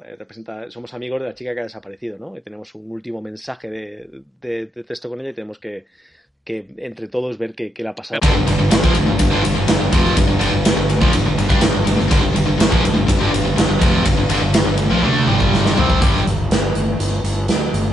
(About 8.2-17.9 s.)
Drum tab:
RD |x-x-x-x-x-x-x-x-|x-x-x-x-x-x-x-x-|x-x-x-x-x-x-x-x-|x-x-x-x---------|
HH |----------------|----------------|----------------|----------------|
SD |----o-------o--o|----o-------o--o|----o-------o---|----o-------oo--|
T1 |----------------|----------------|----------------|--------oo------|
T2 |----------------|----------------|----------------|----------o-----|
FT |----------------|----------------|----------------|--------------o-|
BD |o----o--o-----o-|o------o---o----|o----o--o-----o-|o----------o---o|

RD |----------------|
HH |x-x-x-x-x-x-x-x-|
SD |-o--o-------o---|
T1 |----------------|
T2 |----------------|
FT |----------------|
BD |o---------------|